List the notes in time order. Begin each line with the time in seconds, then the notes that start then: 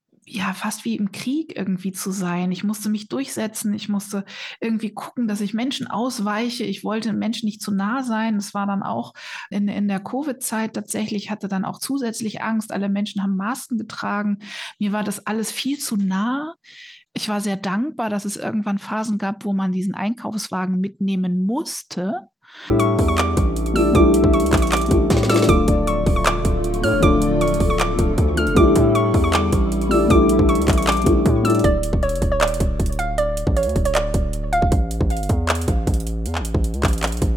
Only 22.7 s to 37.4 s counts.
Already playing: A2 G3 A3 D4 E4 E5
22.79 C#6, closed hi-hat
22.99 E2, kick, open hi-hat
23.08 C#6
23.18 D6, clap, closed hi-hat
23.37 A1, kick, closed hi-hat
23.56 closed hi-hat
23.66 closed hi-hat
23.74 G3 A3 D4 D5 E6, open hi-hat
23.78 E4
23.93 A1 G3 A3 D4 D6, kick, closed hi-hat
23.97 E4
24.14 A#1 E5, closed hi-hat
24.24 A1, kick
24.33 C#6, closed hi-hat
24.40 C#2, closed hi-hat
24.46 closed hi-hat
24.53 A1, kick, clap, closed hi-hat
24.57 closed hi-hat
24.62 C#6, closed hi-hat
24.67 closed hi-hat
24.72 D6, clap, closed hi-hat
24.77 closed hi-hat
24.81 A#1, closed hi-hat
24.86 G3 A3, closed hi-hat
24.91 A1 D4 E4, kick, closed hi-hat
25.10 A2, kick, snare, closed hi-hat
25.17 snare
25.23 snare
25.28 G3 A3 D4 D5 E6, snare, closed hi-hat
25.32 E4, closed hi-hat
25.36 snare, closed hi-hat
25.42 F3, snare, closed hi-hat
25.48 D1 D3 A3 D4 F4 A4 D6, kick, closed hi-hat
25.68 D1 D5, kick, closed hi-hat
25.87 C#6, closed hi-hat
26.06 D1, kick, open hi-hat
26.16 C#6
26.26 D6, clap, closed hi-hat
26.35 E1
26.45 D1, kick, closed hi-hat
26.64 closed hi-hat
26.74 closed hi-hat
26.81 A2 F3 A3 D4 C#5 F6, open hi-hat
26.86 F4
26.93 D1
27.00 D1 F3 A3 D4 D6, kick, closed hi-hat
27.05 F4
27.21 D5, closed hi-hat
27.41 C#6, closed hi-hat
27.48 closed hi-hat
27.54 closed hi-hat
27.60 D1, kick, open hi-hat
27.70 C#6
27.79 D6, clap, closed hi-hat
27.96 D1 F3 A3 D4, kick, closed hi-hat
28.01 F4
28.18 D2, kick, closed hi-hat
28.35 F3 A3 D4 F6, closed hi-hat
28.39 F4
28.47 F1, closed hi-hat
28.55 A1 G3 A3 D4 E4 D6, kick, closed hi-hat
28.59 E4
28.76 A2 E5, kick, closed hi-hat
28.95 C#6, closed hi-hat
29.14 E2, kick, open hi-hat
29.24 C#6
29.33 D6, clap, closed hi-hat
29.52 A1, kick, closed hi-hat
29.72 closed hi-hat
29.81 closed hi-hat
29.89 G3 A3 D4 D5 E6, open hi-hat
29.93 E4
30.08 A1 G3 A3 D4 D6, kick, closed hi-hat
30.13 E4
30.29 A#1 E5, closed hi-hat
30.39 A1, kick
30.49 C#6, closed hi-hat
30.55 C#2, closed hi-hat
30.62 closed hi-hat
30.68 A1, kick, clap, closed hi-hat
30.73 closed hi-hat
30.78 C#6, closed hi-hat
30.82 closed hi-hat
30.87 D6, clap, closed hi-hat
30.92 closed hi-hat
30.97 A#1, closed hi-hat
31.02 G3 A3, closed hi-hat
31.06 A1 D4 E4, kick, closed hi-hat
31.26 A2, kick, closed hi-hat
31.43 G3 A3 D4 D5 E6, closed hi-hat
31.47 E4, closed hi-hat
31.55 closed hi-hat
31.59 closed hi-hat
31.64 D1 D5, kick, closed hi-hat
31.83 closed hi-hat
31.93 D1, kick
32.03 C#5, closed hi-hat
32.09 F1, closed hi-hat
32.15 closed hi-hat
32.22 D1, kick, closed hi-hat
32.32 C#5
32.41 D5, clap, closed hi-hat
32.48 E1, closed hi-hat
32.54 closed hi-hat
32.60 D1, kick, closed hi-hat
32.80 D1, kick, closed hi-hat
32.86 closed hi-hat
32.92 closed hi-hat
32.99 F5, closed hi-hat
33.18 D5, closed hi-hat
33.37 closed hi-hat
33.47 A1, kick
33.57 C#5, closed hi-hat
33.63 D2, closed hi-hat
33.69 closed hi-hat
33.76 D1, kick, closed hi-hat
33.85 C#5, closed hi-hat
33.95 D5, clap, closed hi-hat
34.14 D1, kick, closed hi-hat
34.33 closed hi-hat
34.53 F5, closed hi-hat
34.62 D1, kick
34.72 A1, kick, closed hi-hat
34.91 closed hi-hat
35.01 A1, kick
35.10 closed hi-hat
35.17 G1, closed hi-hat
35.23 closed hi-hat
35.29 E2, kick, closed hi-hat
35.49 clap, closed hi-hat
35.55 closed hi-hat
35.62 closed hi-hat
35.68 A1, kick, closed hi-hat
35.87 A1, kick, closed hi-hat
35.94 closed hi-hat
36.00 closed hi-hat
36.07 closed hi-hat
36.26 E2, closed hi-hat
36.35 clap
36.40 A1
36.45 closed hi-hat
36.54 A1, kick
36.64 closed hi-hat
36.74 C#2, closed hi-hat
36.83 A1, kick, clap, closed hi-hat
36.88 closed hi-hat
36.93 closed hi-hat
36.98 closed hi-hat
37.03 clap, closed hi-hat
37.07 closed hi-hat
37.12 A#1, closed hi-hat
37.17 closed hi-hat
37.22 A1, kick, closed hi-hat